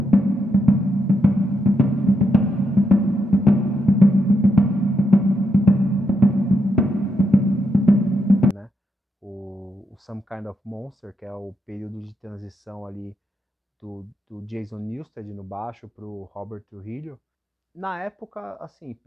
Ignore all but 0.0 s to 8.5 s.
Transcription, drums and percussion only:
0, 0, Header, 1, 2, 480
1, 0, Start_track
1, 0, Tempo, 554017
1, 1556, Time_signature, 4, 2, 24, 8
1, 7370, End_track
2, 0, Start_track
2, 0, Title_t, "Taiko and cinematic ensemble drums"
2, 113, Note_on_c, 9, 48, 65
2, 200, Note_off_c, 9, 48, 0
2, 470, Note_on_c, 9, 48, 50
2, 556, Note_off_c, 9, 48, 0
2, 590, Note_on_c, 9, 48, 62
2, 676, Note_off_c, 9, 48, 0
2, 954, Note_on_c, 9, 48, 57
2, 1040, Note_off_c, 9, 48, 0
2, 1078, Note_on_c, 9, 48, 68
2, 1164, Note_off_c, 9, 48, 0
2, 1436, Note_on_c, 9, 48, 57
2, 1523, Note_off_c, 9, 48, 0
2, 1556, Note_on_c, 9, 48, 76
2, 1643, Note_off_c, 9, 48, 0
2, 1794, Note_on_c, 9, 48, 50
2, 1880, Note_off_c, 9, 48, 0
2, 1915, Note_on_c, 9, 48, 59
2, 2002, Note_off_c, 9, 48, 0
2, 2031, Note_on_c, 9, 48, 78
2, 2118, Note_off_c, 9, 48, 0
2, 2399, Note_on_c, 9, 48, 55
2, 2486, Note_off_c, 9, 48, 0
2, 2521, Note_on_c, 9, 48, 69
2, 2608, Note_off_c, 9, 48, 0
2, 2883, Note_on_c, 9, 48, 59
2, 2970, Note_off_c, 9, 48, 0
2, 3005, Note_on_c, 9, 48, 76
2, 3091, Note_off_c, 9, 48, 0
2, 3364, Note_on_c, 9, 48, 58
2, 3451, Note_off_c, 9, 48, 0
2, 3483, Note_on_c, 9, 48, 68
2, 3570, Note_off_c, 9, 48, 0
2, 3726, Note_on_c, 9, 48, 50
2, 3813, Note_off_c, 9, 48, 0
2, 3846, Note_on_c, 9, 48, 57
2, 3933, Note_off_c, 9, 48, 0
2, 3965, Note_on_c, 9, 48, 77
2, 4051, Note_off_c, 9, 48, 0
2, 4320, Note_on_c, 9, 48, 53
2, 4407, Note_off_c, 9, 48, 0
2, 4443, Note_on_c, 9, 48, 67
2, 4529, Note_off_c, 9, 48, 0
2, 4803, Note_on_c, 9, 48, 53
2, 4890, Note_off_c, 9, 48, 0
2, 4916, Note_on_c, 9, 48, 69
2, 5003, Note_off_c, 9, 48, 0
2, 5281, Note_on_c, 9, 48, 54
2, 5367, Note_off_c, 9, 48, 0
2, 5399, Note_on_c, 9, 48, 63
2, 5485, Note_off_c, 9, 48, 0
2, 5639, Note_on_c, 9, 48, 49
2, 5726, Note_off_c, 9, 48, 0
2, 5874, Note_on_c, 9, 48, 75
2, 5961, Note_off_c, 9, 48, 0
2, 6230, Note_on_c, 9, 48, 54
2, 6317, Note_off_c, 9, 48, 0
2, 6356, Note_on_c, 9, 48, 67
2, 6443, Note_off_c, 9, 48, 0
2, 6712, Note_on_c, 9, 48, 53
2, 6799, Note_off_c, 9, 48, 0
2, 6832, Note_on_c, 9, 48, 68
2, 6918, Note_off_c, 9, 48, 0
2, 7190, Note_on_c, 9, 48, 59
2, 7277, Note_off_c, 9, 48, 0
2, 7305, Note_on_c, 9, 48, 73
2, 7370, Note_off_c, 9, 48, 0
2, 7370, End_track
0, 0, End_of_file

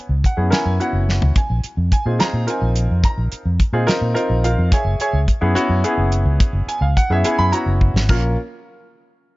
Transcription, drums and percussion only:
0, 0, Header, 1, 2, 480
1, 0, Start_track
1, 0, Key_signature, -5, "minor"
1, 0, Tempo, 560748
1, 1164, Time_signature, 6, 3, 24, 8
1, 8012, End_track
2, 0, Start_track
2, 0, Title_t, "Drums"
2, 208, Note_on_c, 9, 36, 71
2, 214, Note_on_c, 9, 42, 53
2, 294, Note_off_c, 9, 36, 0
2, 300, Note_off_c, 9, 42, 0
2, 445, Note_on_c, 9, 42, 75
2, 454, Note_on_c, 9, 38, 104
2, 531, Note_off_c, 9, 42, 0
2, 539, Note_off_c, 9, 38, 0
2, 689, Note_on_c, 9, 42, 55
2, 775, Note_off_c, 9, 42, 0
2, 934, Note_on_c, 9, 38, 60
2, 1020, Note_off_c, 9, 38, 0
2, 1045, Note_on_c, 9, 43, 78
2, 1130, Note_off_c, 9, 43, 0
2, 1161, Note_on_c, 9, 42, 77
2, 1163, Note_on_c, 9, 36, 108
2, 1247, Note_off_c, 9, 42, 0
2, 1249, Note_off_c, 9, 36, 0
2, 1400, Note_on_c, 9, 42, 58
2, 1486, Note_off_c, 9, 42, 0
2, 1642, Note_on_c, 9, 36, 75
2, 1645, Note_on_c, 9, 42, 59
2, 1728, Note_off_c, 9, 36, 0
2, 1731, Note_off_c, 9, 42, 0
2, 1881, Note_on_c, 9, 42, 80
2, 1890, Note_on_c, 9, 38, 103
2, 1967, Note_off_c, 9, 42, 0
2, 1976, Note_off_c, 9, 38, 0
2, 2120, Note_on_c, 9, 42, 64
2, 2206, Note_off_c, 9, 42, 0
2, 2359, Note_on_c, 9, 42, 64
2, 2444, Note_off_c, 9, 42, 0
2, 2598, Note_on_c, 9, 42, 85
2, 2599, Note_on_c, 9, 36, 116
2, 2684, Note_off_c, 9, 42, 0
2, 2685, Note_off_c, 9, 36, 0
2, 2839, Note_on_c, 9, 42, 65
2, 2925, Note_off_c, 9, 42, 0
2, 3079, Note_on_c, 9, 36, 75
2, 3079, Note_on_c, 9, 42, 63
2, 3165, Note_off_c, 9, 36, 0
2, 3165, Note_off_c, 9, 42, 0
2, 3322, Note_on_c, 9, 42, 85
2, 3331, Note_on_c, 9, 38, 97
2, 3408, Note_off_c, 9, 42, 0
2, 3416, Note_off_c, 9, 38, 0
2, 3564, Note_on_c, 9, 42, 61
2, 3649, Note_off_c, 9, 42, 0
2, 3803, Note_on_c, 9, 42, 63
2, 3889, Note_off_c, 9, 42, 0
2, 4040, Note_on_c, 9, 36, 110
2, 4041, Note_on_c, 9, 42, 84
2, 4125, Note_off_c, 9, 36, 0
2, 4126, Note_off_c, 9, 42, 0
2, 4279, Note_on_c, 9, 42, 63
2, 4365, Note_off_c, 9, 42, 0
2, 4520, Note_on_c, 9, 36, 74
2, 4521, Note_on_c, 9, 42, 58
2, 4606, Note_off_c, 9, 36, 0
2, 4607, Note_off_c, 9, 42, 0
2, 4762, Note_on_c, 9, 42, 74
2, 4847, Note_off_c, 9, 42, 0
2, 5000, Note_on_c, 9, 42, 61
2, 5086, Note_off_c, 9, 42, 0
2, 5238, Note_on_c, 9, 42, 57
2, 5323, Note_off_c, 9, 42, 0
2, 5480, Note_on_c, 9, 36, 113
2, 5480, Note_on_c, 9, 42, 85
2, 5566, Note_off_c, 9, 36, 0
2, 5566, Note_off_c, 9, 42, 0
2, 5724, Note_on_c, 9, 42, 59
2, 5809, Note_off_c, 9, 42, 0
2, 5965, Note_on_c, 9, 36, 77
2, 5971, Note_on_c, 9, 42, 61
2, 6051, Note_off_c, 9, 36, 0
2, 6056, Note_off_c, 9, 42, 0
2, 6201, Note_on_c, 9, 42, 81
2, 6286, Note_off_c, 9, 42, 0
2, 6444, Note_on_c, 9, 42, 62
2, 6529, Note_off_c, 9, 42, 0
2, 6687, Note_on_c, 9, 36, 66
2, 6772, Note_off_c, 9, 36, 0
2, 6816, Note_on_c, 9, 38, 84
2, 6901, Note_off_c, 9, 38, 0
2, 6923, Note_on_c, 9, 49, 88
2, 6928, Note_on_c, 9, 36, 106
2, 7008, Note_off_c, 9, 49, 0
2, 7013, Note_off_c, 9, 36, 0
2, 8012, End_track
0, 0, End_of_file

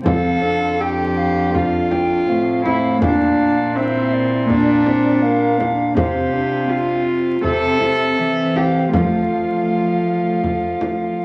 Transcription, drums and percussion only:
0, 0, Header, 1, 2, 480
1, 0, Start_track
1, 0, Key_signature, -1, "major"
1, 0, Tempo, 738007
1, 38, Time_signature, 4, 2, 24, 8
1, 4838, Tempo, 749064
1, 7277, End_track
2, 0, Start_track
2, 0, Title_t, "Frame drum"
2, 37, Note_on_c, 9, 64, 81
2, 102, Note_off_c, 9, 64, 0
2, 1005, Note_on_c, 9, 64, 47
2, 1070, Note_off_c, 9, 64, 0
2, 1246, Note_on_c, 9, 64, 47
2, 1311, Note_off_c, 9, 64, 0
2, 1728, Note_on_c, 9, 64, 48
2, 1793, Note_off_c, 9, 64, 0
2, 1963, Note_on_c, 9, 64, 73
2, 2028, Note_off_c, 9, 64, 0
2, 2924, Note_on_c, 9, 64, 47
2, 2989, Note_off_c, 9, 64, 0
2, 3163, Note_on_c, 9, 64, 49
2, 3228, Note_off_c, 9, 64, 0
2, 3645, Note_on_c, 9, 64, 50
2, 3710, Note_off_c, 9, 64, 0
2, 3881, Note_on_c, 9, 64, 74
2, 3946, Note_off_c, 9, 64, 0
2, 4839, Note_on_c, 9, 64, 46
2, 4903, Note_off_c, 9, 64, 0
2, 5074, Note_on_c, 9, 64, 45
2, 5138, Note_off_c, 9, 64, 0
2, 5556, Note_on_c, 9, 64, 45
2, 5620, Note_off_c, 9, 64, 0
2, 5796, Note_on_c, 9, 64, 74
2, 5860, Note_off_c, 9, 64, 0
2, 6758, Note_on_c, 9, 64, 47
2, 6822, Note_off_c, 9, 64, 0
2, 6999, Note_on_c, 9, 64, 44
2, 7064, Note_off_c, 9, 64, 0
2, 7277, End_track
0, 0, End_of_file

